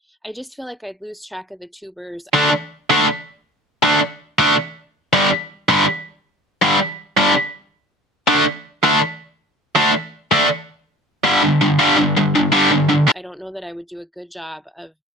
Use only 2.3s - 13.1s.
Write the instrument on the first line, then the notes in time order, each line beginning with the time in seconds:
distorted electric guitar
2.34 D3 A3 D4
2.90 D3 A3 D4
3.83 D3 A3 D4
4.39 D3 A3 D4
5.13 G2 D3 G3
5.69 G2 D3 G3
6.62 G2 D3 G3
7.17 G2 D3 G3
8.27 D3 A3 D4
8.84 D3 A3 D4
9.76 D3 A3 D4
10.31 D3 A3 D4
11.24 G2 D3 G3
11.43 G2 D3
11.61 G2 D3
11.79 G2 D3 G3
11.97 G2 D3
12.17 G2 D3
12.35 G2 D3
12.52 G2 D3 G3
12.71 G2 D3
12.89 G2 D3
13.08 G2 G3